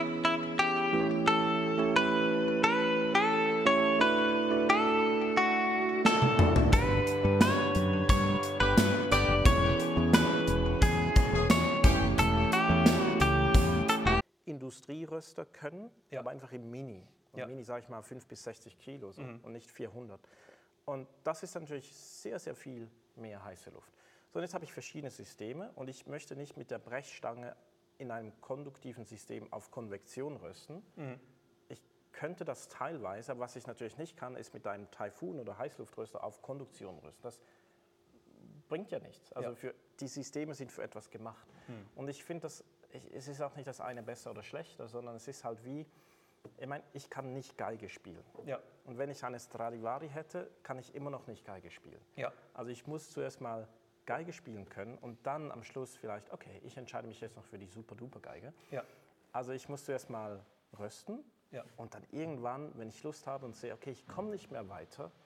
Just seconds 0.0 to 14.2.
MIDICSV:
0, 0, Header, 1, 7, 480
1, 0, Start_track
1, 0, Tempo, 681818
1, 895, Time_signature, 4, 2, 24, 8
1, 10004, End_track
2, 0, Start_track
2, 0, Title_t, "Clean electric guitar"
2, 0, Program_c, 0, 27
2, 175, Note_on_c, 0, 64, 85
2, 240, Note_off_c, 0, 64, 0
2, 417, Note_on_c, 0, 67, 90
2, 751, Note_off_c, 0, 67, 0
2, 898, Note_on_c, 0, 69, 99
2, 1380, Note_off_c, 0, 69, 0
2, 1383, Note_on_c, 0, 71, 101
2, 1849, Note_off_c, 0, 71, 0
2, 1858, Note_on_c, 0, 71, 100
2, 2215, Note_off_c, 0, 71, 0
2, 2218, Note_on_c, 0, 69, 96
2, 2578, Note_off_c, 0, 69, 0
2, 2581, Note_on_c, 0, 73, 103
2, 2821, Note_off_c, 0, 73, 0
2, 2824, Note_on_c, 0, 71, 103
2, 3304, Note_off_c, 0, 71, 0
2, 3307, Note_on_c, 0, 69, 98
2, 3783, Note_on_c, 0, 66, 96
2, 3795, Note_off_c, 0, 69, 0
2, 4231, Note_off_c, 0, 66, 0
2, 4267, Note_on_c, 0, 69, 99
2, 4596, Note_off_c, 0, 69, 0
2, 4740, Note_on_c, 0, 71, 106
2, 5218, Note_off_c, 0, 71, 0
2, 5221, Note_on_c, 0, 73, 103
2, 5693, Note_off_c, 0, 73, 0
2, 5701, Note_on_c, 0, 73, 109
2, 6033, Note_off_c, 0, 73, 0
2, 6057, Note_on_c, 0, 71, 105
2, 6420, Note_off_c, 0, 71, 0
2, 6423, Note_on_c, 0, 74, 103
2, 6642, Note_off_c, 0, 74, 0
2, 6661, Note_on_c, 0, 73, 111
2, 7139, Note_off_c, 0, 73, 0
2, 7142, Note_on_c, 0, 71, 106
2, 7621, Note_on_c, 0, 68, 104
2, 7632, Note_off_c, 0, 71, 0
2, 8070, Note_off_c, 0, 68, 0
2, 8102, Note_on_c, 0, 73, 106
2, 8434, Note_off_c, 0, 73, 0
2, 8583, Note_on_c, 0, 69, 103
2, 8819, Note_off_c, 0, 69, 0
2, 8822, Note_on_c, 0, 67, 98
2, 9167, Note_off_c, 0, 67, 0
2, 9167, Note_on_c, 0, 66, 98
2, 9295, Note_off_c, 0, 66, 0
2, 9304, Note_on_c, 0, 67, 95
2, 9779, Note_off_c, 0, 67, 0
2, 9782, Note_on_c, 0, 69, 90
2, 9817, Note_off_c, 0, 69, 0
2, 9903, Note_on_c, 0, 67, 95
2, 10004, Note_off_c, 0, 67, 0
2, 10004, End_track
3, 0, Start_track
3, 0, Title_t, "Tine electric piano"
3, 0, Program_c, 1, 4
3, 0, Control_c, 1, 64, 127
3, 0, Note_on_c, 1, 52, 67
3, 0, Note_on_c, 1, 59, 74
3, 0, Note_on_c, 1, 61, 68
3, 0, Note_on_c, 1, 64, 69
3, 0, Note_on_c, 1, 68, 66
3, 0, Note_on_c, 1, 73, 81
3, 206, Note_off_c, 1, 59, 0
3, 206, Note_off_c, 1, 61, 0
3, 208, Note_off_c, 1, 64, 0
3, 209, Note_off_c, 1, 68, 0
3, 209, Note_off_c, 1, 73, 0
3, 652, Note_on_c, 1, 57, 79
3, 654, Note_on_c, 1, 61, 69
3, 656, Note_off_c, 1, 52, 0
3, 656, Note_on_c, 1, 52, 63
3, 656, Note_on_c, 1, 64, 72
3, 658, Note_on_c, 1, 67, 72
3, 660, Note_on_c, 1, 71, 67
3, 665, Control_c, 1, 64, 0
3, 703, Note_off_c, 1, 71, 0
3, 705, Note_on_c, 1, 73, 85
3, 779, Control_c, 1, 64, 127
3, 1197, Note_off_c, 1, 57, 0
3, 1198, Note_off_c, 1, 61, 0
3, 1200, Note_off_c, 1, 64, 0
3, 1201, Note_off_c, 1, 67, 0
3, 1224, Note_off_c, 1, 73, 0
3, 1252, Note_on_c, 1, 57, 78
3, 1253, Note_on_c, 1, 61, 71
3, 1257, Note_on_c, 1, 64, 66
3, 1257, Note_on_c, 1, 67, 70
3, 1258, Note_on_c, 1, 73, 81
3, 1347, Note_off_c, 1, 52, 0
3, 2124, Note_off_c, 1, 57, 0
3, 2125, Note_off_c, 1, 61, 0
3, 2126, Note_off_c, 1, 64, 0
3, 2126, Note_off_c, 1, 67, 0
3, 2127, Note_off_c, 1, 73, 0
3, 2568, Note_on_c, 1, 57, 71
3, 2571, Note_on_c, 1, 61, 69
3, 2574, Note_on_c, 1, 64, 67
3, 2575, Note_on_c, 1, 67, 70
3, 2577, Note_on_c, 1, 73, 79
3, 2789, Note_off_c, 1, 57, 0
3, 2790, Note_off_c, 1, 61, 0
3, 2792, Note_off_c, 1, 64, 0
3, 2792, Note_off_c, 1, 67, 0
3, 2794, Note_off_c, 1, 73, 0
3, 2809, Note_on_c, 1, 57, 77
3, 2811, Note_on_c, 1, 62, 68
3, 2812, Note_on_c, 1, 64, 70
3, 2816, Note_on_c, 1, 66, 69
3, 2818, Note_on_c, 1, 74, 82
3, 2824, Control_c, 1, 64, 0
3, 2928, Control_c, 1, 64, 127
3, 3138, Note_off_c, 1, 57, 0
3, 3139, Note_off_c, 1, 62, 0
3, 3140, Note_off_c, 1, 64, 0
3, 3142, Note_off_c, 1, 66, 0
3, 3143, Note_off_c, 1, 74, 0
3, 3171, Note_on_c, 1, 57, 78
3, 3172, Note_on_c, 1, 62, 69
3, 3173, Note_on_c, 1, 64, 70
3, 3178, Note_on_c, 1, 66, 70
3, 3179, Note_on_c, 1, 74, 83
3, 4044, Note_off_c, 1, 57, 0
3, 4044, Note_off_c, 1, 62, 0
3, 4044, Note_off_c, 1, 64, 0
3, 4047, Note_off_c, 1, 66, 0
3, 4047, Note_off_c, 1, 74, 0
3, 4492, Note_on_c, 1, 57, 68
3, 4494, Note_on_c, 1, 62, 66
3, 4496, Note_on_c, 1, 64, 65
3, 4499, Note_on_c, 1, 66, 68
3, 4500, Note_on_c, 1, 74, 82
3, 4711, Note_off_c, 1, 57, 0
3, 4712, Note_off_c, 1, 62, 0
3, 4713, Note_off_c, 1, 64, 0
3, 4714, Note_off_c, 1, 66, 0
3, 4715, Note_off_c, 1, 74, 0
3, 4734, Note_on_c, 1, 62, 77
3, 4737, Note_on_c, 1, 67, 70
3, 4738, Note_on_c, 1, 43, 64
3, 4743, Control_c, 1, 64, 0
3, 4743, Note_on_c, 1, 71, 79
3, 4885, Control_c, 1, 64, 127
3, 5061, Note_off_c, 1, 62, 0
3, 5062, Note_off_c, 1, 67, 0
3, 5065, Note_off_c, 1, 71, 0
3, 5091, Note_on_c, 1, 62, 79
3, 5096, Note_on_c, 1, 67, 70
3, 5100, Note_on_c, 1, 71, 84
3, 5428, Note_off_c, 1, 43, 0
3, 5963, Note_off_c, 1, 62, 0
3, 5966, Note_off_c, 1, 67, 0
3, 5968, Note_off_c, 1, 71, 0
3, 6412, Note_on_c, 1, 62, 74
3, 6416, Note_on_c, 1, 67, 68
3, 6420, Note_on_c, 1, 71, 85
3, 6631, Note_off_c, 1, 62, 0
3, 6633, Note_off_c, 1, 67, 0
3, 6635, Note_off_c, 1, 71, 0
3, 6651, Note_on_c, 1, 59, 77
3, 6654, Note_on_c, 1, 61, 66
3, 6656, Note_on_c, 1, 52, 66
3, 6656, Note_on_c, 1, 64, 69
3, 6659, Note_on_c, 1, 68, 68
3, 6661, Note_on_c, 1, 73, 82
3, 6665, Control_c, 1, 64, 0
3, 6796, Control_c, 1, 64, 127
3, 6979, Note_off_c, 1, 59, 0
3, 6981, Note_off_c, 1, 61, 0
3, 6982, Note_off_c, 1, 64, 0
3, 6983, Note_off_c, 1, 68, 0
3, 6984, Note_off_c, 1, 73, 0
3, 7011, Note_on_c, 1, 59, 75
3, 7013, Note_on_c, 1, 61, 69
3, 7016, Note_on_c, 1, 64, 68
3, 7018, Note_on_c, 1, 68, 72
3, 7020, Note_on_c, 1, 73, 82
3, 7347, Note_off_c, 1, 52, 0
3, 7884, Note_off_c, 1, 59, 0
3, 7884, Note_off_c, 1, 61, 0
3, 7886, Note_off_c, 1, 64, 0
3, 7887, Note_off_c, 1, 68, 0
3, 7888, Note_off_c, 1, 73, 0
3, 8331, Note_on_c, 1, 57, 82
3, 8332, Note_on_c, 1, 61, 71
3, 8334, Note_on_c, 1, 52, 67
3, 8335, Note_on_c, 1, 64, 68
3, 8335, Note_on_c, 1, 67, 71
3, 8339, Note_on_c, 1, 73, 87
3, 8343, Control_c, 1, 64, 0
3, 8470, Control_c, 1, 64, 127
3, 8877, Note_off_c, 1, 57, 0
3, 8878, Note_off_c, 1, 61, 0
3, 8879, Note_off_c, 1, 64, 0
3, 8879, Note_off_c, 1, 67, 0
3, 8881, Note_off_c, 1, 73, 0
3, 8930, Note_on_c, 1, 57, 79
3, 8933, Note_on_c, 1, 61, 72
3, 8935, Note_on_c, 1, 64, 73
3, 8937, Note_on_c, 1, 67, 68
3, 8938, Note_on_c, 1, 73, 81
3, 9026, Note_off_c, 1, 52, 0
3, 9803, Note_off_c, 1, 57, 0
3, 9804, Note_off_c, 1, 61, 0
3, 9806, Note_off_c, 1, 64, 0
3, 9806, Note_off_c, 1, 67, 0
3, 9807, Note_off_c, 1, 73, 0
3, 10004, End_track
4, 0, Start_track
4, 0, Title_t, "Horn section"
4, 0, Program_c, 2, 61
4, 6055, Note_on_c, 2, 50, 87
4, 6055, Note_on_c, 2, 67, 97
4, 6056, Note_on_c, 2, 59, 88
4, 6157, Note_off_c, 2, 50, 0
4, 6157, Note_off_c, 2, 59, 0
4, 6157, Note_off_c, 2, 67, 0
4, 6416, Note_on_c, 2, 50, 101
4, 6416, Note_on_c, 2, 59, 102
4, 6416, Note_on_c, 2, 67, 107
4, 6568, Note_off_c, 2, 59, 0
4, 6568, Note_off_c, 2, 67, 0
4, 6569, Note_off_c, 2, 50, 0
4, 7974, Note_on_c, 2, 52, 85
4, 7975, Note_on_c, 2, 61, 85
4, 7975, Note_on_c, 2, 68, 92
4, 8076, Note_off_c, 2, 52, 0
4, 8077, Note_off_c, 2, 61, 0
4, 8077, Note_off_c, 2, 68, 0
4, 8334, Note_on_c, 2, 52, 100
4, 8335, Note_on_c, 2, 61, 99
4, 8335, Note_on_c, 2, 67, 111
4, 8487, Note_off_c, 2, 52, 0
4, 8488, Note_off_c, 2, 61, 0
4, 8488, Note_off_c, 2, 67, 0
4, 9892, Note_on_c, 2, 52, 91
4, 9892, Note_on_c, 2, 61, 85
4, 9893, Note_on_c, 2, 67, 95
4, 9995, Note_off_c, 2, 52, 0
4, 9995, Note_off_c, 2, 61, 0
4, 9995, Note_off_c, 2, 67, 0
4, 10004, End_track
5, 0, Start_track
5, 0, Title_t, "Overdriven electric guitar"
5, 0, Program_c, 3, 29
5, 4743, Note_on_c, 3, 50, 81
5, 5688, Note_on_c, 3, 43, 85
5, 5692, Note_off_c, 3, 50, 0
5, 5701, Note_on_c, 3, 50, 80
5, 5711, Note_on_c, 3, 55, 81
5, 6650, Note_off_c, 3, 43, 0
5, 6652, Note_on_c, 3, 40, 82
5, 6657, Note_off_c, 3, 50, 0
5, 6660, Note_on_c, 3, 47, 79
5, 6661, Note_off_c, 3, 55, 0
5, 6663, Note_on_c, 3, 52, 93
5, 7125, Note_off_c, 3, 40, 0
5, 7132, Note_off_c, 3, 47, 0
5, 7133, Note_on_c, 3, 40, 60
5, 7140, Note_on_c, 3, 47, 63
5, 7146, Note_off_c, 3, 52, 0
5, 7149, Note_on_c, 3, 52, 69
5, 7601, Note_off_c, 3, 40, 0
5, 7607, Note_off_c, 3, 47, 0
5, 7609, Note_on_c, 3, 40, 83
5, 7616, Note_on_c, 3, 47, 81
5, 7617, Note_off_c, 3, 52, 0
5, 7620, Note_on_c, 3, 52, 90
5, 7846, Note_off_c, 3, 52, 0
5, 7852, Note_off_c, 3, 40, 0
5, 7854, Note_on_c, 3, 52, 49
5, 7855, Note_off_c, 3, 47, 0
5, 7871, Note_on_c, 3, 47, 44
5, 8335, Note_on_c, 3, 57, 69
5, 8338, Note_off_c, 3, 52, 0
5, 8341, Note_on_c, 3, 52, 60
5, 8342, Note_off_c, 3, 47, 0
5, 8345, Note_on_c, 3, 45, 61
5, 9043, Note_off_c, 3, 45, 0
5, 9049, Note_off_c, 3, 52, 0
5, 9051, Note_on_c, 3, 45, 56
5, 9058, Note_on_c, 3, 52, 63
5, 9063, Note_off_c, 3, 57, 0
5, 9066, Note_on_c, 3, 57, 63
5, 9521, Note_off_c, 3, 45, 0
5, 9529, Note_on_c, 3, 45, 80
5, 9533, Note_off_c, 3, 52, 0
5, 9542, Note_on_c, 3, 52, 86
5, 9549, Note_off_c, 3, 57, 0
5, 9552, Note_on_c, 3, 57, 87
5, 10004, Note_off_c, 3, 45, 0
5, 10004, Note_off_c, 3, 52, 0
5, 10004, Note_off_c, 3, 57, 0
5, 10004, End_track
6, 0, Start_track
6, 0, Title_t, "Fretless electric bass"
6, 0, Program_c, 4, 35
6, 4738, Note_on_c, 4, 31, 108
6, 4917, Note_off_c, 4, 31, 0
6, 5100, Note_on_c, 4, 43, 95
6, 5278, Note_off_c, 4, 43, 0
6, 5461, Note_on_c, 4, 42, 89
6, 5639, Note_off_c, 4, 42, 0
6, 5698, Note_on_c, 4, 43, 109
6, 5877, Note_off_c, 4, 43, 0
6, 6058, Note_on_c, 4, 31, 83
6, 6147, Note_off_c, 4, 31, 0
6, 6179, Note_on_c, 4, 43, 109
6, 6267, Note_off_c, 4, 43, 0
6, 6419, Note_on_c, 4, 31, 87
6, 6507, Note_off_c, 4, 31, 0
6, 6535, Note_on_c, 4, 30, 85
6, 6625, Note_off_c, 4, 30, 0
6, 6656, Note_on_c, 4, 28, 102
6, 6836, Note_off_c, 4, 28, 0
6, 7018, Note_on_c, 4, 40, 92
6, 7197, Note_off_c, 4, 40, 0
6, 7378, Note_on_c, 4, 28, 84
6, 7557, Note_off_c, 4, 28, 0
6, 7618, Note_on_c, 4, 40, 112
6, 7797, Note_off_c, 4, 40, 0
6, 7977, Note_on_c, 4, 28, 92
6, 8066, Note_off_c, 4, 28, 0
6, 8093, Note_on_c, 4, 40, 100
6, 8184, Note_off_c, 4, 40, 0
6, 8337, Note_on_c, 4, 28, 99
6, 8426, Note_off_c, 4, 28, 0
6, 8454, Note_on_c, 4, 30, 85
6, 8544, Note_off_c, 4, 30, 0
6, 8575, Note_on_c, 4, 28, 106
6, 8755, Note_off_c, 4, 28, 0
6, 8938, Note_on_c, 4, 40, 94
6, 9117, Note_off_c, 4, 40, 0
6, 9297, Note_on_c, 4, 37, 86
6, 9476, Note_off_c, 4, 37, 0
6, 9537, Note_on_c, 4, 40, 110
6, 9716, Note_off_c, 4, 40, 0
6, 9895, Note_on_c, 4, 28, 95
6, 9985, Note_off_c, 4, 28, 0
6, 10004, End_track
7, 0, Start_track
7, 0, Title_t, "Drums"
7, 4259, Note_on_c, 9, 38, 63
7, 4329, Note_off_c, 9, 38, 0
7, 4378, Note_on_c, 9, 48, 65
7, 4448, Note_off_c, 9, 48, 0
7, 4498, Note_on_c, 9, 45, 97
7, 4569, Note_off_c, 9, 45, 0
7, 4618, Note_on_c, 9, 43, 99
7, 4688, Note_off_c, 9, 43, 0
7, 4736, Note_on_c, 9, 42, 89
7, 4737, Note_on_c, 9, 36, 108
7, 4807, Note_off_c, 9, 36, 0
7, 4807, Note_off_c, 9, 42, 0
7, 4977, Note_on_c, 9, 42, 60
7, 5048, Note_off_c, 9, 42, 0
7, 5214, Note_on_c, 9, 38, 115
7, 5216, Note_on_c, 9, 42, 93
7, 5216, Note_on_c, 9, 54, 66
7, 5285, Note_off_c, 9, 38, 0
7, 5286, Note_off_c, 9, 42, 0
7, 5287, Note_off_c, 9, 54, 0
7, 5455, Note_on_c, 9, 42, 74
7, 5525, Note_off_c, 9, 42, 0
7, 5697, Note_on_c, 9, 36, 88
7, 5697, Note_on_c, 9, 42, 99
7, 5767, Note_off_c, 9, 36, 0
7, 5767, Note_off_c, 9, 42, 0
7, 5936, Note_on_c, 9, 42, 82
7, 6006, Note_off_c, 9, 42, 0
7, 6177, Note_on_c, 9, 54, 74
7, 6178, Note_on_c, 9, 38, 127
7, 6178, Note_on_c, 9, 42, 104
7, 6248, Note_off_c, 9, 38, 0
7, 6248, Note_off_c, 9, 54, 0
7, 6249, Note_off_c, 9, 42, 0
7, 6417, Note_on_c, 9, 42, 81
7, 6487, Note_off_c, 9, 42, 0
7, 6656, Note_on_c, 9, 36, 109
7, 6657, Note_on_c, 9, 42, 94
7, 6727, Note_off_c, 9, 36, 0
7, 6727, Note_off_c, 9, 42, 0
7, 6896, Note_on_c, 9, 42, 61
7, 6967, Note_off_c, 9, 42, 0
7, 7135, Note_on_c, 9, 38, 113
7, 7136, Note_on_c, 9, 42, 101
7, 7136, Note_on_c, 9, 54, 65
7, 7205, Note_off_c, 9, 38, 0
7, 7207, Note_off_c, 9, 42, 0
7, 7207, Note_off_c, 9, 54, 0
7, 7374, Note_on_c, 9, 42, 73
7, 7445, Note_off_c, 9, 42, 0
7, 7617, Note_on_c, 9, 36, 93
7, 7617, Note_on_c, 9, 42, 103
7, 7687, Note_off_c, 9, 36, 0
7, 7688, Note_off_c, 9, 42, 0
7, 7855, Note_on_c, 9, 42, 83
7, 7858, Note_on_c, 9, 36, 101
7, 7925, Note_off_c, 9, 42, 0
7, 7928, Note_off_c, 9, 36, 0
7, 8094, Note_on_c, 9, 54, 78
7, 8095, Note_on_c, 9, 38, 124
7, 8095, Note_on_c, 9, 42, 101
7, 8165, Note_off_c, 9, 38, 0
7, 8165, Note_off_c, 9, 54, 0
7, 8166, Note_off_c, 9, 42, 0
7, 8334, Note_on_c, 9, 42, 84
7, 8336, Note_on_c, 9, 36, 110
7, 8405, Note_off_c, 9, 42, 0
7, 8406, Note_off_c, 9, 36, 0
7, 8575, Note_on_c, 9, 42, 94
7, 8646, Note_off_c, 9, 42, 0
7, 8814, Note_on_c, 9, 42, 63
7, 8884, Note_off_c, 9, 42, 0
7, 9053, Note_on_c, 9, 38, 121
7, 9055, Note_on_c, 9, 42, 94
7, 9055, Note_on_c, 9, 54, 68
7, 9124, Note_off_c, 9, 38, 0
7, 9125, Note_off_c, 9, 42, 0
7, 9125, Note_off_c, 9, 54, 0
7, 9293, Note_on_c, 9, 42, 73
7, 9363, Note_off_c, 9, 42, 0
7, 9536, Note_on_c, 9, 36, 93
7, 9536, Note_on_c, 9, 42, 101
7, 9606, Note_off_c, 9, 36, 0
7, 9606, Note_off_c, 9, 42, 0
7, 9775, Note_on_c, 9, 42, 84
7, 9845, Note_off_c, 9, 42, 0
7, 10004, End_track
0, 0, End_of_file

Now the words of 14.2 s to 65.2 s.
Industrieröster können, Ja. aber einfach im Mini. Und Ja. Mini sage ich mal 5 bis 60 Kilo so, und nicht 400. Und das ist natürlich sehr, sehr viel mehr heiße Luft. So, jetzt habe ich verschiedene Systeme und ich möchte nicht mit der Brechstange in einem konduktiven System auf Konvektion rösten. Ich könnte das teilweise, aber was ich natürlich nicht kann, ist mit einem Typhoon oder Heißluftröster auf Konduktion rösten. Das bringt ja nichts. Also Ja. für, die Systeme sind für etwas gemacht. Und ich finde, es ist auch nicht das eine besser oder schlechter, sondern es ist halt wie, ich meine, ich kann nicht Geige spielen. Ja. Und wenn ich eine Stradivari hätte, kann ich immer noch nicht Geige spielen. Ja. Also ich muss zuerst mal Geige spielen können und dann am Schluss vielleicht, okay, ich entscheide mich jetzt noch für die super-duper-Geige. Ja. Also ich muss zuerst mal rösten Ja. und dann irgendwann, wenn ich Lust habe und sehe, okay, ich komme nicht mehr weiter,